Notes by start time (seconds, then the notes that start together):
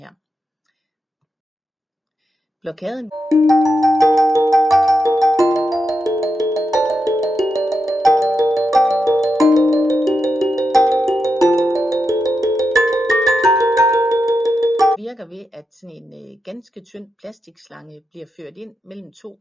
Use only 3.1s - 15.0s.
Already playing: A#4 D5
3.31 D#4
3.49 G5
3.65 A5
3.83 G5
4.00 A#4 G5
4.17 G5
4.35 A#4
4.53 G5
4.71 F5 G5 D6
4.88 G5
5.05 A#4
5.22 G5
5.39 F4 D#5 C6
5.56 D#5
5.72 F5
5.89 D#5
6.06 A4
6.23 D#5
6.40 A4
6.56 D#5
6.73 C5 D5 A5
6.90 D#5
7.07 A4
7.23 D#5
7.39 G4
7.56 D5
7.72 D#5
7.88 D5
8.05 A#4 G5
8.22 D5
8.39 A#4
8.57 D5
8.73 C5 G5 D6
8.90 D5
9.07 A#4
9.23 D5
9.40 D#4 D#5 C6
9.56 C5
9.73 D5
9.90 C5
10.07 G4
10.24 C5
10.41 G4
10.58 C5
10.75 A#4 C5 G5
10.92 C5
11.08 G4
11.24 C5
11.41 F4 C5 A5
11.58 C5
11.75 D5
11.92 C5
12.09 A4
12.25 C5
12.43 A4
12.59 C5
12.75 A#4 C6 A6
12.93 C5
13.10 A4 D6 A#6
13.26 C5 C6 A6
13.44 G4 A#5 G6
13.60 A#4
13.77 C5 A#5 G6
13.93 A#4
14.11 A#4
14.28 A#4
14.45 A#4
14.63 A#4
14.79 A4 G5 D6